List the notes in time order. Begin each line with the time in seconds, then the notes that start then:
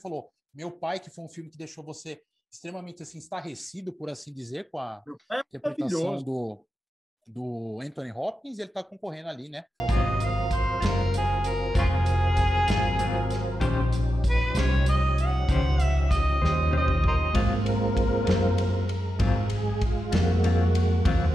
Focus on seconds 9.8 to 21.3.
Already playing: F5
9.88 G#1 G#2 F#3 G3 C4 C#4 F4 F#4 B4, kick, closed hi-hat
9.93 D#5
10.20 F#3 C4 F4 A#4, closed hi-hat
10.25 F5
10.51 C5, kick, closed hi-hat
10.80 F#1 F#3 C4 F4, closed hi-hat
10.85 A#4, snare
11.14 G#4, closed hi-hat
11.44 A#4, closed hi-hat
11.74 F1 G#2 F#3 C4 F4, kick, closed hi-hat
11.79 C#4 F4 G#4
12.06 closed hi-hat
12.37 kick, snare, closed hi-hat
12.67 G#1 F#3 C4 F4, snare, closed hi-hat
12.98 G#2 F#3 C4 F4, closed hi-hat
13.30 snare, closed hi-hat
13.60 A#1 D#3 F3 C#4 D#4 G4 C5, kick, closed hi-hat
13.93 closed hi-hat
14.24 kick, closed hi-hat
14.29 B4
14.55 C2 C#4 G4 C5, snare, closed hi-hat
14.59 C#5
14.86 D#5, closed hi-hat
15.18 F#5, closed hi-hat
15.49 C#2 D#3 C#4 G4 C5, kick, closed hi-hat
15.80 E5, closed hi-hat
16.11 D#5, kick, snare, closed hi-hat
16.42 D#2 C#4 G4 C5 D#5, snare
16.71 D#3 C#4 G4 C5, mid tom
16.77 D#5
16.88 kick
17.04 A#4 C5 D#5, kick
17.33 G#2 F#3 G#3 A#3 C4 F4, kick, ride
17.65 A4 A#4, ride
17.97 kick, ride
18.25 F#2 F#3 C4 F4, ride
18.29 snare
18.58 F#3 A#3 C4 F4, ride
18.89 ride
19.19 G#2 F#3 C4 F4, kick, ride
19.50 ride
19.55 G#4
19.81 kick, ride
19.86 F4
20.12 F2 F#3 A#3 C4 F4 F#4, snare, ride
20.43 G#2 F#3 C4 F4, ride
20.75 ride
21.05 D#2 G#2 F#3 A#3 C4 F4, kick, ride